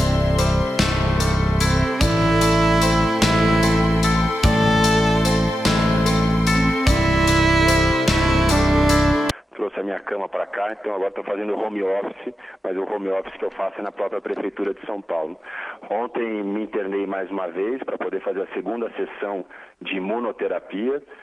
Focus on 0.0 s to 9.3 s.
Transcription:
0.00 0.60 C1 medium
0.00 1.61 C2 medium
0.00 2.01 C3 medium
0.00 0.38 G3 medium
0.00 0.42 A3 medium
0.00 0.80 C4 medium
0.00 1.60 E4 medium
0.00 1.20 A4 medium
0.00 6.83 A4 medium
0.00 0.38 D5 medium
0.00 1.97 E5 medium
0.00 1.97 C6 medium
0.38 1.20 G3 medium
0.38 2.00 C5 medium
0.38 closed hi-hat medium
0.79 1.82 C1 medium
0.79 2.42 A3 medium
0.79 snare medium
0.79 closed hi-hat medium
1.20 2.04 G3 medium
1.20 3.63 A4 medium
1.20 closed hi-hat medium
1.60 2.03 C4 medium
1.60 3.24 E4 medium
1.60 closed hi-hat medium
2.01 3.04 A1 medium
2.01 4.04 A2 medium
2.01 3.22 E4 loud
2.01 2.82 D5 medium
2.01 6.84 G5 medium
2.01 9.26 C6 medium
2.01 kick medium
2.01 closed hi-hat medium
2.41 4.85 A3 medium
2.41 closed hi-hat medium
2.82 3.63 C4 medium
2.82 4.44 C5 medium
2.82 closed hi-hat medium
3.22 4.25 A1 medium
3.22 4.00 E4 medium
3.22 5.66 E4 medium
3.22 snare loud
3.22 closed hi-hat medium
3.63 5.26 C4 medium
3.63 6.06 A4 medium
3.63 closed hi-hat medium
4.03 6.47 A4 medium
4.03 closed hi-hat medium
4.43 5.46 A1 medium
4.43 6.47 A2 medium
4.43 5.62 A4 loud
4.43 5.24 D5 medium
4.43 kick loud
4.43 closed hi-hat medium
4.84 7.27 A3 medium
4.84 closed hi-hat medium
5.25 6.06 C4 medium
5.25 6.86 C5 medium
5.25 closed hi-hat medium
5.65 6.68 A1 medium
5.65 8.09 E4 medium
5.65 snare loud
5.65 closed hi-hat medium
6.06 7.68 C4 medium
6.06 8.48 A4 medium
6.06 closed hi-hat medium
6.47 6.90 C4 medium
6.47 7.71 A4 medium
6.47 closed hi-hat medium
6.86 7.89 C1 medium
6.86 8.90 C2 medium
6.86 8.09 E4 loud
6.86 9.31 A4 medium
6.86 7.66 D5 medium
6.86 9.31 E5 medium
6.86 kick loud
6.86 closed hi-hat medium
7.27 9.30 C3 medium
7.27 closed hi-hat medium
7.67 8.50 G3 medium
7.67 9.29 C5 medium
7.67 closed hi-hat medium
8.08 9.11 C1 medium
8.08 9.31 A3 medium
8.08 8.52 E4 loud
8.08 snare medium
8.08 closed hi-hat medium
8.48 9.31 G3 medium
8.48 9.31 D4 loud
8.48 9.31 A4 medium
8.48 closed hi-hat medium
8.89 9.31 E4 medium
8.89 closed hi-hat medium

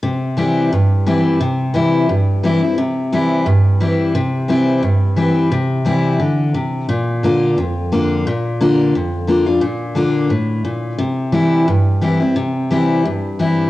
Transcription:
0.03 0.69 C3 loud
0.37 0.70 E3 medium
0.37 0.70 G3 medium
0.37 0.71 C4 medium
0.37 0.71 E4 loud
0.72 1.38 G2 medium
1.06 1.39 E3 medium
1.06 1.39 G3 medium
1.06 1.40 C4 medium
1.06 1.40 E4 medium
1.41 2.06 C3 loud
1.74 2.07 E3 medium
1.74 2.08 G3 medium
1.74 2.08 C4 medium
1.74 2.08 E4 medium
2.09 2.75 G2 medium
2.43 2.61 E3 medium
2.43 2.62 G3 medium
2.43 2.62 C4 medium
2.43 2.61 E4 medium
2.62 2.78 C4 medium
2.62 2.77 E4 medium
2.78 3.43 C3 loud
3.12 3.45 E3 medium
3.12 3.45 G3 medium
3.12 3.45 C4 medium
3.12 3.46 E4 loud
3.46 4.11 G2 medium
3.80 4.13 E3 medium
3.80 4.13 G3 medium
3.80 4.14 C4 medium
3.80 4.14 E4 medium
4.15 4.80 C3 loud
4.48 4.81 E3 medium
4.48 4.82 G3 medium
4.48 4.82 C4 medium
4.48 4.82 E4 medium
4.83 5.48 G2 medium
5.16 5.50 E3 medium
5.16 5.50 G3 medium
5.16 5.50 C4 medium
5.16 5.50 E4 medium
5.51 6.17 C3 medium
5.85 6.18 E3 medium
5.85 6.18 G3 medium
5.85 6.19 C4 loud
5.85 6.19 E4 loud
6.20 6.52 D3 medium
6.54 6.87 C3 medium
6.88 7.54 A#2 loud
7.23 7.56 D3 medium
7.23 7.56 A#3 medium
7.23 7.56 D4 medium
7.23 7.57 F4 medium
7.58 8.23 F2 medium
7.92 8.24 D3 medium
7.92 8.24 A#3 medium
7.92 8.25 D4 medium
7.92 8.25 F4 medium
8.27 8.91 A#2 loud
8.61 8.93 D3 medium
8.61 8.93 A#3 medium
8.61 8.93 D4 medium
8.61 8.93 F4 loud
8.95 9.60 F2 medium
9.27 9.46 D3 medium
9.27 9.46 A#3 medium
9.27 9.46 D4 medium
9.27 9.45 F4 loud
9.46 9.62 D4 soft
9.46 9.61 F4 medium
9.61 10.27 A#2 loud
9.95 10.29 D3 medium
9.95 10.29 A#3 medium
9.95 10.29 D4 medium
9.95 10.30 F4 medium
10.30 10.63 A2 medium
10.65 10.98 A#2 medium
10.99 11.65 C3 loud
11.32 11.66 E3 medium
11.32 11.66 G3 medium
11.32 11.67 C4 medium
11.32 11.67 E4 loud
11.68 12.34 G2 medium
12.02 12.20 E3 medium
12.02 12.20 G3 medium
12.02 12.21 C4 medium
12.02 12.19 E4 medium
12.20 12.37 C4 soft
12.20 12.35 E4 medium
12.36 13.02 C3 loud
12.71 13.04 E3 medium
12.71 13.04 G3 medium
12.71 13.04 C4 loud
12.71 13.05 E4 medium
13.05 13.69 G2 medium
13.39 13.69 E3 medium
13.39 13.69 G3 medium
13.39 13.69 C4 medium
13.39 13.69 E4 medium

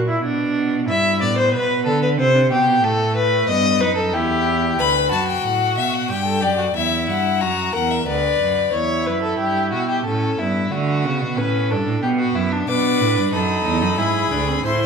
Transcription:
0.00 0.23 A#2 medium
0.08 0.23 E4 medium
0.24 0.90 B2 medium
0.24 0.88 D4 medium
0.88 1.23 G2 medium
0.88 1.23 E4 medium
0.88 1.19 E5 medium
1.21 1.55 A2 medium
1.21 2.18 B3 medium
1.21 1.38 D5 medium
1.38 1.53 C5 medium
1.54 1.88 B2 medium
1.54 1.86 B4 medium
1.86 2.19 D3 medium
1.86 2.02 A4 medium
2.03 2.09 B4 medium
2.18 2.52 C3 medium
2.18 2.34 C4 medium
2.18 2.51 C5 medium
2.35 2.41 D4 medium
2.50 2.82 B2 medium
2.50 2.57 C4 medium
2.50 2.85 G4 medium
2.67 2.83 B3 medium
2.83 3.47 A2 medium
2.83 3.50 A3 medium
2.83 3.16 A4 loud
3.16 3.48 B4 loud
3.48 3.82 G2 medium
3.48 3.82 B3 medium
3.48 3.82 D#5 medium
3.80 4.15 F#2 medium
3.80 4.15 D#4 medium
3.80 3.96 B4 medium
3.96 4.15 A4 medium
4.13 4.78 E2 medium
4.13 4.79 E4 medium
4.13 4.81 G4 medium
4.78 5.13 D2 medium
4.78 5.12 B4 medium
4.78 5.09 B5 loud
5.11 5.44 F#2 medium
5.11 6.11 F#4 medium
5.11 5.27 A5 medium
5.27 5.45 G5 medium
5.44 5.79 A2 medium
5.44 5.77 F#5 medium
5.77 6.11 B2 medium
5.77 5.95 E5 medium
5.94 6.09 F#5 medium
6.09 6.44 G2 medium
6.09 6.25 G4 medium
6.09 6.44 G5 medium
6.26 6.42 A4 medium
6.41 6.75 F#2 medium
6.41 6.57 G4 medium
6.41 6.75 D5 medium
6.57 6.64 F#4 medium
6.74 7.09 E2 medium
6.74 7.43 E4 medium
6.74 7.08 E5 medium
7.08 7.43 G2 medium
7.08 7.43 F#5 medium
7.41 7.74 F#2 medium
7.41 7.74 F#4 medium
7.41 7.74 A#5 medium
7.73 8.07 E2 medium
7.73 8.06 A#4 medium
7.73 7.92 F#5 medium
7.91 8.07 E5 medium
8.06 8.40 D2 medium
8.06 8.72 B4 medium
8.06 8.72 D5 medium
8.40 8.73 F#2 medium
8.73 9.09 E2 medium
8.73 10.02 E4 medium
8.73 9.08 C#5 medium
9.06 9.39 F#2 medium
9.06 9.22 B4 medium
9.23 9.38 A4 medium
9.39 9.74 G2 medium
9.39 9.71 G4 medium
9.72 10.05 B2 medium
9.72 9.88 F#4 medium
9.89 10.04 G4 medium
10.05 10.38 A2 medium
10.05 10.38 C#4 medium
10.05 10.40 A4 medium
10.38 10.71 G2 medium
10.38 10.72 B3 medium
10.38 10.73 E4 medium
10.72 11.06 D3 medium
10.72 11.06 A3 medium
10.72 11.39 F#4 medium
11.05 11.23 C#3 medium
11.05 11.39 B3 medium
11.22 11.39 B2 medium
11.37 11.72 A2 medium
11.37 11.73 C#4 medium
11.37 11.72 B4 medium
11.70 11.86 G2 medium
11.70 12.05 D4 medium
11.70 12.02 A4 medium
11.87 12.02 A2 medium
12.02 12.35 B2 medium
12.02 12.68 B3 medium
12.02 12.09 G4 medium
12.19 12.37 F#4 medium
12.35 12.67 F#2 medium
12.35 12.54 E4 medium
12.52 12.70 D4 medium
12.68 13.02 B2 medium
12.68 13.34 D4 medium
12.68 13.33 B4 medium
12.68 13.29 D6 medium
13.01 13.18 A2 medium
13.17 13.32 G2 medium
13.32 13.65 F#2 medium
13.32 13.99 D#4 medium
13.32 14.00 A4 medium
13.32 14.63 B5 medium
13.66 13.83 E2 medium
13.82 14.00 F#2 medium
13.98 14.31 G#2 medium
13.98 14.32 E4 medium
13.98 14.65 G#4 medium
14.31 14.65 D2 medium
14.31 14.50 D4 medium
14.48 14.64 C4 medium
14.65 14.86 A2 medium
14.65 14.86 E4 medium
14.65 14.86 C5 medium
14.65 14.86 C6 medium

